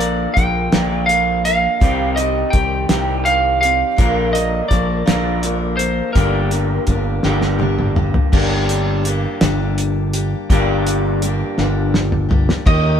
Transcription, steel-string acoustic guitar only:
0.00 0.35 A#3 soft
0.00 0.36 D4 soft
0.00 0.36 A#4 soft
0.35 0.72 F3 medium
0.35 0.72 A#3 medium
0.35 0.72 D4 medium
0.35 0.71 A#4 medium
0.72 1.10 A#2 medium
0.72 1.07 F3 medium
0.72 1.09 A#3 medium
0.72 1.09 D4 medium
0.72 1.09 A#4 medium
1.09 1.45 F3 soft
1.09 1.46 A#3 soft
1.09 1.46 D4 medium
1.09 1.44 A#4 medium
1.46 1.81 A#3 soft
1.46 1.82 D4 soft
1.46 1.82 A#4 soft
1.80 2.17 C3 medium
1.80 2.18 D#3 medium
1.80 2.18 C4 medium
1.80 2.17 D#4 medium
1.80 2.15 G4 medium
2.16 2.53 C4 soft
2.16 2.54 D#4 medium
2.16 2.53 G4 soft
2.53 2.90 D#3 medium
2.53 2.89 C4 medium
2.53 2.89 D#4 medium
2.53 2.88 G4 medium
2.89 3.27 C3 soft
2.89 3.24 D#3 soft
2.89 3.25 C4 medium
2.89 3.26 D#4 medium
2.89 3.26 G4 medium
3.25 3.62 D#3 medium
3.25 3.62 C4 medium
3.25 3.62 D#4 medium
3.25 3.60 G4 medium
3.61 3.98 C4 soft
3.61 3.98 D#4 soft
3.61 3.98 G4 soft
3.96 4.34 A#2 medium
3.96 4.35 F3 medium
3.96 4.35 A#3 medium
3.96 4.35 D4 medium
3.96 4.32 A#4 medium
4.34 4.68 A#3 soft
4.34 4.71 A#4 medium
4.68 5.06 F3 medium
4.68 5.06 A#3 medium
4.68 5.05 D4 medium
4.68 5.04 A#4 medium
5.06 5.44 A#2 medium
5.06 5.41 F3 medium
5.06 5.42 A#3 medium
5.06 5.43 D4 medium
5.06 5.43 A#4 medium
5.42 5.79 F3 medium
5.42 5.80 A#3 medium
5.42 5.79 D4 medium
5.42 5.77 A#4 medium
5.78 6.15 A#3 soft
5.78 6.15 D4 soft
5.78 6.15 A#4 soft
6.15 6.52 G2 medium
6.15 6.52 D3 medium
6.15 6.52 G3 medium
6.15 6.52 A#3 medium
6.15 6.51 D4 medium
6.15 6.50 G4 medium
6.51 6.86 G3 soft
6.51 6.87 A#3 soft
6.51 6.88 D4 soft
6.51 6.88 G4 medium
6.87 7.24 G3 medium
6.87 7.24 A#3 medium
6.87 7.23 D4 medium
6.87 7.23 G4 medium
7.25 7.62 G2 medium
7.25 7.61 D3 medium
7.25 7.57 G3 medium
7.25 7.59 A#3 medium
7.25 7.60 D4 medium
7.25 7.61 G4 medium
7.59 7.96 G3 medium
7.59 7.97 A#3 medium
7.59 7.95 D4 medium
7.59 7.95 G4 medium
7.96 8.32 G3 soft
7.96 8.32 A#3 soft
7.96 8.33 D4 medium
7.96 8.32 G4 medium
8.32 9.05 G2 medium
8.32 9.05 D3 medium
8.32 9.03 G3 medium
8.32 9.05 A#3 medium
8.32 9.05 D4 loud
8.32 9.07 G4 loud
9.04 9.41 G3 medium
9.04 9.41 A#3 medium
9.04 9.41 D4 medium
9.08 9.40 G4 medium
9.41 10.15 G2 medium
9.41 10.15 D3 medium
9.41 10.16 G3 medium
9.41 10.15 A#3 medium
9.41 10.14 D4 medium
9.41 10.13 G4 medium
10.13 10.50 G3 soft
10.13 10.50 A#3 soft
10.13 10.50 D4 medium
10.13 10.50 G4 medium
10.50 11.22 G2 medium
10.50 11.22 D3 medium
10.50 11.21 G3 medium
10.50 11.22 A#3 loud
10.50 11.23 D4 loud
10.50 11.23 G4 loud
11.22 11.58 G3 medium
11.22 11.58 A#3 medium
11.22 11.57 D4 medium
11.22 11.57 G4 medium
11.58 12.31 G2 medium
11.58 12.31 D3 medium
11.58 12.30 G3 medium
11.58 12.29 A#3 medium
11.58 12.28 D4 medium
11.58 12.27 G4 medium
12.29 12.65 G3 soft
12.29 12.65 A#3 medium
12.29 12.66 D4 medium
12.29 12.65 G4 medium
12.65 13.00 D#3 medium
12.65 13.00 A#3 medium
12.65 13.00 D#4 medium
12.65 13.00 G4 loud

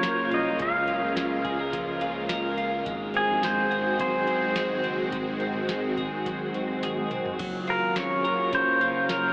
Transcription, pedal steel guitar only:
0.00 0.34 C#5 medium
0.34 0.59 D#5 medium
0.62 1.70 F5 loud
3.17 3.45 G#4 loud
3.44 3.99 C5 medium
4.01 6.79 C5 loud
7.70 7.98 A#4 loud
7.98 8.54 C#5 medium
8.55 9.10 C5 loud
9.11 9.32 A#4 loud

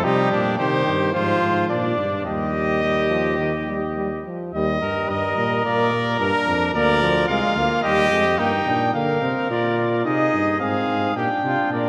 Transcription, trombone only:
0.04 0.58 G3 medium
0.59 1.17 D#3 medium
1.15 1.99 F3 medium
2.28 2.80 G3 medium
2.83 3.10 G3 medium
3.11 3.39 F3 medium
3.39 3.52 D#3 medium
3.68 3.81 G3 medium
3.97 4.10 G3 medium
4.27 4.54 F3 medium
4.55 4.80 G3 medium
4.83 5.64 G3 medium
5.65 5.92 A#3 medium
5.93 6.19 A#3 medium
6.20 6.73 D4 medium
6.76 7.02 A#3 medium
7.03 7.29 F3 medium
7.30 7.59 G#3 medium
7.58 7.84 A#3 medium
7.84 8.11 G3 medium
8.12 8.24 G#3 medium
8.39 8.51 A#3 medium
8.67 8.94 D4 medium
8.94 9.20 A#3 medium
9.22 9.49 C4 medium
9.51 10.05 F4 medium
10.05 10.59 D#4 medium
10.60 11.15 C4 medium
11.16 11.88 D4 medium

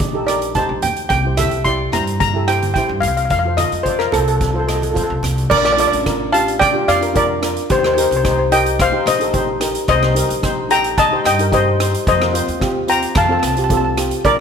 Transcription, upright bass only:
0.00 0.53 A#1 medium
0.69 0.81 A#1 medium
0.82 1.06 D2 medium
1.10 1.45 C2 loud
1.51 1.86 C2 medium
1.92 2.73 G2 loud
2.89 3.01 G2 loud
3.03 3.26 C2 medium
3.30 3.65 F2 loud
3.72 4.06 F2 medium
4.13 4.94 C2 medium
5.10 5.21 C2 loud
5.23 5.46 C2 medium
5.51 5.85 A#1 loud
5.92 6.72 A1 medium
6.88 7.56 F2 medium
7.70 8.04 D#2 loud
8.11 8.90 C2 medium
9.06 9.74 A#1 medium
9.88 10.23 C2 loud
10.29 11.09 A#1 medium
11.24 11.93 G2 medium
12.07 12.41 F2 loud
12.48 13.04 D#2 medium
13.15 13.38 F2 medium
13.43 14.11 C2 medium
14.24 14.40 A#1 medium

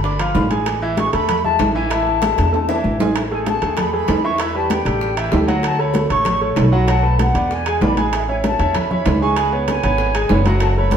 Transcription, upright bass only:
0.00 0.32 G1 medium
0.35 1.07 A1 loud
1.13 1.57 E2 medium
1.59 2.32 A1 medium
2.38 2.81 E2 medium
2.84 3.57 A1 medium
3.62 4.05 E2 medium
4.08 4.81 E2 medium
4.85 5.29 A1 medium
5.33 6.05 D2 medium
6.10 6.54 A1 medium
6.57 7.29 B1 medium
7.35 7.78 E2 loud
7.81 8.53 A1 medium
8.59 9.03 E2 medium
9.06 9.78 C#2 medium
9.84 10.27 G#1 medium
10.30 10.96 F#1 medium

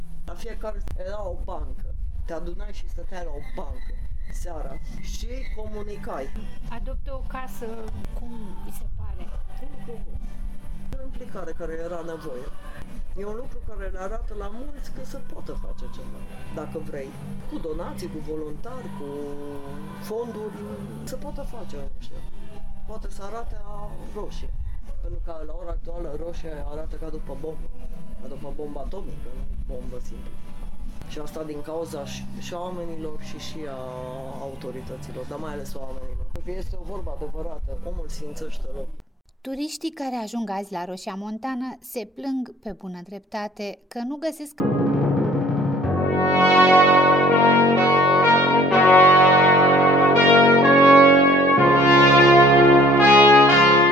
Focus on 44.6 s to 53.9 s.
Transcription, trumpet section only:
44.60 45.30 G#4 loud
45.84 47.24 F#4 loud
47.28 47.76 A#4 loud
47.76 48.20 F#4 loud
48.23 48.46 A#4 loud
48.47 48.58 A#4 medium
48.72 50.11 F#4 loud
50.15 50.59 A#4 loud
50.63 51.54 C#5 loud
51.58 52.96 F4 loud
53.00 53.45 G#4 loud
53.49 53.91 F4 loud

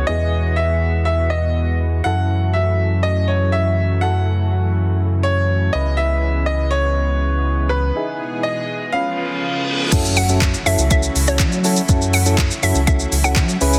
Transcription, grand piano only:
0.07 0.54 D#5 loud
0.56 1.03 E5 medium
1.05 1.32 E5 medium
1.30 1.77 D#5 medium
2.04 2.55 F#5 loud
2.53 3.00 E5 medium
3.03 3.29 D#5 medium
3.28 3.53 C#5 medium
3.52 4.03 E5 medium
4.01 4.96 F#5 medium
5.23 5.70 C#5 loud
5.73 5.99 D#5 medium
5.97 6.44 E5 loud
6.46 6.73 D#5 medium
6.71 7.73 C#5 loud
7.69 8.16 B4 medium
8.43 8.90 D#5 medium
8.92 9.63 F5 loud

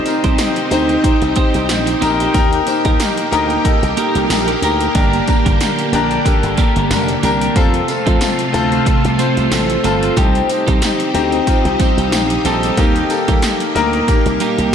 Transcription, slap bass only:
0.24 0.35 C2 medium
0.71 0.96 D2 medium
1.22 1.33 C2 medium
1.55 1.69 C2 medium
1.69 1.94 A#1 medium
2.02 2.26 A#1 loud
2.35 2.59 D#2 loud
2.85 2.96 D#2 loud
3.32 3.57 D2 loud
3.83 3.94 C2 medium
4.15 4.26 C2 medium
4.30 4.54 A#1 medium
4.62 4.87 D2 medium
4.95 5.20 G1 medium
5.46 5.57 G1 loud
5.92 6.17 A#1 loud
6.43 6.54 G1 medium
6.76 6.87 G1 loud
6.90 7.15 F1 medium
7.23 7.48 C2 loud
7.56 7.80 F2 loud
8.07 8.18 F2 loud
8.54 8.78 D2 medium
9.05 9.16 C2 loud
9.37 9.48 C2 medium
9.51 9.76 A1 loud
9.84 10.09 G1 medium
10.17 10.41 C2 loud
10.68 10.79 C2 medium
11.14 11.39 D2 medium
11.65 11.76 C2 medium
11.97 12.12 C2 medium
12.12 12.37 A#1 medium
12.45 12.69 A#1 loud
12.77 13.02 D#2 loud
13.28 13.39 D#2 loud
13.75 14.00 D2 medium
14.26 14.37 C2 medium
14.58 14.69 C2 medium

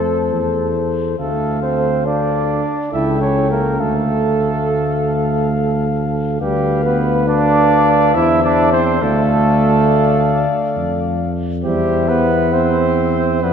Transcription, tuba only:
0.00 0.33 F2 soft
0.31 1.19 E2 soft
1.19 2.62 D2 soft
2.94 3.82 C#2 soft
3.80 6.40 D2 soft
6.41 8.16 D2 medium
8.15 9.02 E2 medium
9.02 10.46 D2 medium
10.76 11.66 F2 medium
11.64 13.44 E2 medium
13.43 13.53 F2 medium

